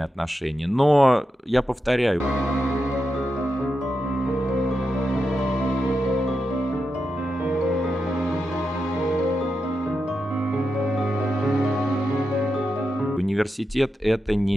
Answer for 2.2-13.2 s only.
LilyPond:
<<
  \new Staff \with { instrumentName = "Glockenspiel" } { \time 7/8 \key aes \mixolydian \tempo 4 = 134 des'''8 r4. ees'''8 r4 | c'''8 r4. d'''8 r4 | c'''8 r4. d'''8 r4 | c'''8 r4. ees'''8 r4 |
c'''8 r4. ees'''8 r4 | des'''8 r4. ees'''8 r4 | des'''8 r4. ees'''8 r4 | }
  \new Staff \with { instrumentName = "Marimba" } { \time 7/8 \key aes \mixolydian ees''8 r4 des''8 r8 ees''8 r8 | d''8 r4 c''8 r8 d''8 r8 | d''8 r4 c''8 r8 d''8 r8 | ees''8 r4 c''8 r8 ees''8 r8 |
ees''8 r4 c''8 r8 ees''8 r8 | ees''8 r4 des''8 r8 ees''8 r8 | ees''8 r4 des''8 r8 ees''8 r8 | }
  \new Staff \with { instrumentName = "String section" } { \time 7/8 \key aes \mixolydian <c' f'>2. r8 | <e' bes'>2.~ <e' bes'>8~ | <e' bes'>2. r8 | <ees' aes'>2.~ <ees' aes'>8~ |
<ees' aes'>2. r8 | <des' ges'>2.~ <des' ges'>8~ | <des' ges'>2. r8 | }
  \new Staff \with { instrumentName = "Clean electric guitar" } { \time 7/8 \key aes \mixolydian ees'8 c'8 aes'8 c'8 f'8 c'8 des'8 | e'8 c'8 bes'8 c'8 g'8 c'8 d'8 | e'8 c'8 bes'8 c'8 g'8 c'8 d'8 | f'8 c'8 bes'8 c'8 aes'8 c'8 ees'8 |
f'8 c'8 bes'8 c'8 aes'8 c'8 ees'8 | ees'8 c'8 aes'8 c'8 ges'8 c'8 des'8 | ees'8 c'8 aes'8 c'8 ges'8 c'8 des'8 | }
  \new Staff \with { instrumentName = "Grand piano" } { \clef bass \time 7/8 \key aes \mixolydian r4 des8 r8 aes8 r8 des8 | r4 d8 r8 bes8 r8 d8 | r4 d8 r8 bes8 r8 d8 | r4 ees8 r8 bes8 r8 ees8 |
r4 ees8 r8 bes8 r8 ees8 | r4 des8 r8 aes8 r8 des8 | r4 des8 r8 aes8 r8 des8 | }
  \new Staff \with { instrumentName = "Cello" } { \clef bass \time 7/8 \key aes \mixolydian des,2.~ des,8 | c,2.~ c,8~ | c,2.~ c,8 | f,2.~ f,8~ |
f,2.~ f,8 | aes,2.~ aes,8~ | aes,2.~ aes,8 | }
>>